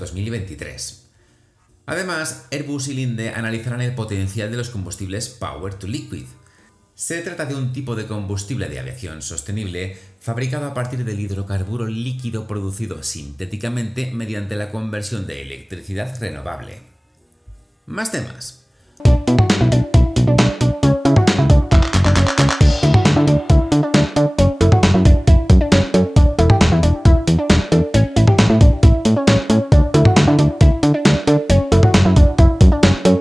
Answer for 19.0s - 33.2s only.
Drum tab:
CC |----------------|----------------|x---------------|----------------|
HH |x-x-x-x-x-x-x-x-|x-x-x-x-x-x-x-x-|x-x-x-x-x-x-x-x-|x-x-x-x-x-x-x-x-|
CB |----------------|----------------|----------------|--x-----------x-|
CP |----------------|--------xxxxxxxx|----------------|----------------|
SD |----o-------o---|----o-----------|----o-------o---|----o-------o---|
T2 |---o------------|---o------------|---o------------|---o------------|
BD |o-------o-------|------o-o-------|o-------o-------|------o-o-o-----|

CC |----------------|----------------|----------------|----------------|
HH |x-x-x-x-x-x-x-x-|x-x-x-x-x-x-x-x-|x-x-x-x-x-x-x-x-|x-x-x-x-x-x-x-x-|
CB |--x-----------x-|----------------|--x-----------x-|--x-----------x-|
CP |----------------|----------------|----------------|----------------|
SD |----o-------o---|----o-------o---|----o-------o---|----o-------o---|
T2 |---o------------|---o------------|---o------------|---o------------|
BD |o-------o-------|------o-o-------|o-------o-------|------o-o-o-----|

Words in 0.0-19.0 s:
2023. Además, Airbus y Linde analizarán el potencial de los combustibles Power to Liquid. Se trata de un tipo de combustible de aviación sostenible fabricado a partir del hidrocarburo líquido producido sintéticamente mediante la conversión de electricidad renovable. Más temas.